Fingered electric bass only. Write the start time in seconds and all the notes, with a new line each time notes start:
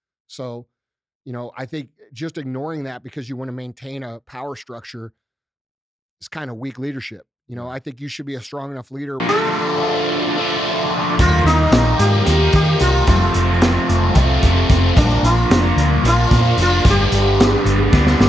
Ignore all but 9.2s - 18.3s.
11.19 D#2
11.44 D#2
11.71 A#1
11.99 G#2
12.27 D#2
12.54 D#3
12.80 C2
13.07 F1
13.35 F1
13.89 F1
14.16 C2
14.42 F1
14.69 F1
14.97 A#1
15.23 A#1
15.50 F1
15.76 D2
16.03 A#1
16.31 A#2
16.57 F1
16.85 G1
17.12 G1
17.65 G1
17.93 D2
18.20 G1